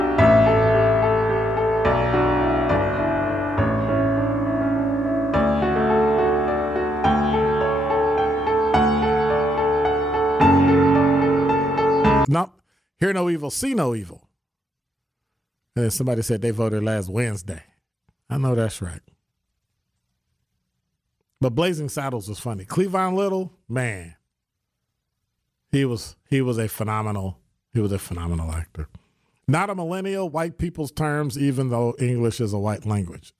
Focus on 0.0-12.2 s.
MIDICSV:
0, 0, Header, 1, 2, 480
1, 0, Start_track
1, 0, Key_signature, 2, "major"
1, 0, Tempo, 557103
1, 158, Time_signature, 6, 3, 24, 8
1, 2078, Tempo, 585938
1, 4478, Tempo, 566038
1, 6878, Tempo, 553506
1, 10414, End_track
2, 0, Start_track
2, 0, Title_t, "Grand piano"
2, 0, Program_c, 0, 0
2, 0, Control_c, 0, 64, 127
2, 0, Note_on_c, 0, 35, 101
2, 0, Note_on_c, 0, 62, 90
2, 0, Note_on_c, 0, 66, 73
2, 0, Note_on_c, 0, 67, 92
2, 0, Note_on_c, 0, 79, 127
2, 122, Note_off_c, 0, 35, 0
2, 156, Note_off_c, 0, 67, 0
2, 158, Note_on_c, 0, 33, 113
2, 159, Note_on_c, 0, 76, 118
2, 174, Control_c, 0, 64, 0
2, 175, Note_off_c, 0, 66, 0
2, 178, Note_off_c, 0, 62, 0
2, 182, Note_off_c, 0, 79, 0
2, 332, Control_c, 0, 64, 127
2, 398, Note_on_c, 0, 69, 86
2, 539, Note_off_c, 0, 76, 0
2, 639, Note_on_c, 0, 67, 68
2, 777, Note_off_c, 0, 69, 0
2, 873, Note_off_c, 0, 67, 0
2, 883, Note_on_c, 0, 69, 82
2, 1117, Note_on_c, 0, 67, 70
2, 1258, Note_off_c, 0, 69, 0
2, 1351, Note_on_c, 0, 69, 81
2, 1352, Note_off_c, 0, 67, 0
2, 1556, Note_off_c, 0, 33, 0
2, 1592, Note_off_c, 0, 69, 0
2, 1592, Note_on_c, 0, 74, 103
2, 1593, Note_on_c, 0, 35, 100
2, 1606, Control_c, 0, 64, 0
2, 1736, Control_c, 0, 64, 127
2, 1839, Note_on_c, 0, 62, 81
2, 1840, Note_on_c, 0, 66, 83
2, 1982, Note_off_c, 0, 74, 0
2, 2032, Note_off_c, 0, 62, 0
2, 2080, Note_on_c, 0, 64, 63
2, 2222, Note_off_c, 0, 66, 0
2, 2292, Note_off_c, 0, 35, 0
2, 2309, Note_on_c, 0, 31, 82
2, 2309, Note_on_c, 0, 74, 99
2, 2313, Note_off_c, 0, 64, 0
2, 2329, Control_c, 0, 64, 0
2, 2479, Control_c, 0, 64, 127
2, 2545, Note_on_c, 0, 64, 66
2, 2547, Note_on_c, 0, 62, 59
2, 2690, Note_off_c, 0, 74, 0
2, 2740, Note_off_c, 0, 62, 0
2, 2790, Note_on_c, 0, 62, 60
2, 2933, Note_off_c, 0, 64, 0
2, 3009, Note_off_c, 0, 31, 0
2, 3031, Note_on_c, 0, 33, 85
2, 3033, Note_off_c, 0, 62, 0
2, 3033, Note_on_c, 0, 73, 82
2, 3048, Control_c, 0, 64, 0
2, 3181, Control_c, 0, 64, 127
2, 3281, Note_on_c, 0, 64, 63
2, 3283, Note_on_c, 0, 61, 64
2, 3421, Note_off_c, 0, 73, 0
2, 3473, Note_off_c, 0, 61, 0
2, 3520, Note_on_c, 0, 62, 55
2, 3664, Note_off_c, 0, 64, 0
2, 3758, Note_on_c, 0, 64, 58
2, 3759, Note_off_c, 0, 62, 0
2, 3876, Note_on_c, 0, 61, 63
2, 3997, Note_on_c, 0, 62, 53
2, 4070, Note_off_c, 0, 61, 0
2, 4144, Note_off_c, 0, 64, 0
2, 4238, Note_on_c, 0, 64, 61
2, 4240, Note_off_c, 0, 62, 0
2, 4445, Note_off_c, 0, 33, 0
2, 4474, Note_on_c, 0, 38, 92
2, 4474, Note_on_c, 0, 74, 104
2, 4477, Note_off_c, 0, 64, 0
2, 4495, Control_c, 0, 64, 0
2, 4649, Control_c, 0, 64, 127
2, 4716, Note_on_c, 0, 66, 87
2, 4830, Note_on_c, 0, 57, 76
2, 4861, Note_off_c, 0, 74, 0
2, 4949, Note_on_c, 0, 69, 77
2, 5026, Note_off_c, 0, 57, 0
2, 5100, Note_off_c, 0, 66, 0
2, 5192, Note_on_c, 0, 66, 78
2, 5338, Note_off_c, 0, 69, 0
2, 5443, Note_on_c, 0, 74, 80
2, 5581, Note_off_c, 0, 66, 0
2, 5678, Note_on_c, 0, 66, 80
2, 5827, Note_off_c, 0, 74, 0
2, 5884, Note_off_c, 0, 38, 0
2, 5919, Note_off_c, 0, 66, 0
2, 5919, Note_on_c, 0, 79, 107
2, 5923, Note_on_c, 0, 38, 95
2, 5939, Control_c, 0, 64, 0
2, 6075, Control_c, 0, 64, 127
2, 6164, Note_on_c, 0, 69, 81
2, 6303, Note_off_c, 0, 79, 0
2, 6399, Note_on_c, 0, 73, 81
2, 6546, Note_off_c, 0, 69, 0
2, 6648, Note_on_c, 0, 69, 81
2, 6783, Note_off_c, 0, 73, 0
2, 6882, Note_on_c, 0, 79, 83
2, 7031, Note_off_c, 0, 69, 0
2, 7133, Note_on_c, 0, 69, 93
2, 7271, Note_off_c, 0, 79, 0
2, 7332, Note_off_c, 0, 38, 0
2, 7368, Note_on_c, 0, 38, 97
2, 7371, Note_off_c, 0, 69, 0
2, 7371, Note_on_c, 0, 78, 116
2, 7384, Control_c, 0, 64, 0
2, 7548, Control_c, 0, 64, 127
2, 7618, Note_on_c, 0, 69, 89
2, 7757, Note_off_c, 0, 78, 0
2, 7857, Note_on_c, 0, 74, 85
2, 8001, Note_off_c, 0, 69, 0
2, 8095, Note_on_c, 0, 69, 85
2, 8240, Note_off_c, 0, 74, 0
2, 8333, Note_on_c, 0, 78, 80
2, 8479, Note_off_c, 0, 69, 0
2, 8583, Note_on_c, 0, 69, 85
2, 8719, Note_off_c, 0, 78, 0
2, 8782, Note_off_c, 0, 38, 0
2, 8809, Note_on_c, 0, 30, 99
2, 8820, Note_off_c, 0, 69, 0
2, 8820, Note_on_c, 0, 42, 105
2, 8820, Note_on_c, 0, 81, 119
2, 8832, Control_c, 0, 64, 0
2, 8958, Control_c, 0, 64, 127
2, 9053, Note_on_c, 0, 69, 92
2, 9200, Note_off_c, 0, 81, 0
2, 9288, Note_on_c, 0, 74, 88
2, 9435, Note_off_c, 0, 69, 0
2, 9519, Note_on_c, 0, 69, 84
2, 9671, Note_off_c, 0, 74, 0
2, 9757, Note_on_c, 0, 81, 93
2, 9904, Note_off_c, 0, 69, 0
2, 10003, Note_on_c, 0, 69, 104
2, 10140, Note_off_c, 0, 81, 0
2, 10202, Note_off_c, 0, 30, 0
2, 10208, Note_off_c, 0, 42, 0
2, 10234, Note_on_c, 0, 37, 114
2, 10239, Note_on_c, 0, 81, 113
2, 10240, Note_off_c, 0, 69, 0
2, 10257, Control_c, 0, 64, 0
2, 10379, Control_c, 0, 64, 127
2, 10414, Note_off_c, 0, 37, 0
2, 10414, Note_off_c, 0, 81, 0
2, 10414, End_track
0, 0, End_of_file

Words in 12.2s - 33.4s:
No, hear no evil, see no evil. And then somebody said they voted last Wednesday. I know that's right. But Blazing Saddles was funny. Cleavon Little, man, he was he was a phenomenal he was a phenomenal actor. Not a millennial, white people's terms, even though English is a white language.